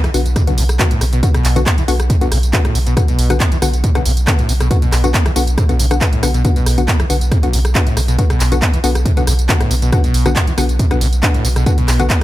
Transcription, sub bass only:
0.04 B1
0.14 B1
0.26 B1
0.47 B1
0.58 B1
0.69 B1
0.91 B1
1.01 B1
1.13 B1
1.34 B1
1.45 B1
1.56 B1
1.78 B1
1.88 B1
2.00 B1
2.21 B1
2.32 B1
2.43 B1
2.65 B1
2.75 B1
2.87 B1
3.08 B1
3.19 B1
3.30 B1
3.52 B1
3.62 B1
3.74 B1
3.95 B1
4.05 B1
4.17 B1
4.39 B1
4.49 B1
4.60 B1
4.82 B1
4.92 B1
5.04 B1
5.26 B1
5.36 B1
5.47 B1
5.69 B1
5.79 B1
5.91 B1
6.13 B1
6.23 B1
6.34 B1
6.56 B1
6.66 B1
6.78 B1
7.00 B1
7.10 B1
7.21 B1
7.43 B1
7.53 B1
7.65 B1
7.87 B1
7.97 B1
8.08 B1
8.30 B1
8.40 B1
8.52 B1
8.74 B1
8.84 B1
8.95 B1
9.17 B1
9.27 B1
9.39 B1
9.60 B1
9.71 B1
9.82 B1
10.04 B1
10.14 B1
10.26 B1
10.47 B1
10.58 B1
10.69 B1
10.91 B1
11.01 B1
11.13 B1
11.34 B1
11.45 B1
11.56 B1
11.78 B1
11.88 B1
12.00 B1

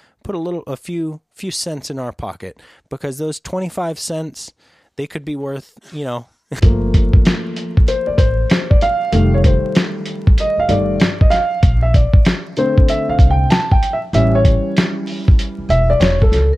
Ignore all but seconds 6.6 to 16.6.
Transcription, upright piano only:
6.62 F3 A3 A#3
7.88 C5
8.07 D5
8.18 C5
8.70 D5
8.82 F5
9.12 D#3 G3 A3
9.34 C#5
9.46 C5
10.40 D#5
10.60 F5
10.68 D#3 G3 A3 D5
11.21 D#5
11.30 F5
11.82 E5
11.95 D5
12.57 D3 A3 C4 C5
12.89 E5
13.09 F5
13.30 G5
13.51 A5
13.72 G5
13.93 E5
14.14 E3 G3 C#4 E5
14.35 C#5
15.70 E5
15.90 D5
16.00 C#5
16.22 A4

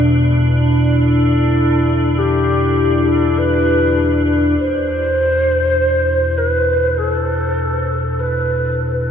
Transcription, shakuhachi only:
1.00 A4
2.18 G4
3.08 A4
3.39 B4
4.60 C5
6.38 B4
6.98 A4
8.20 B4

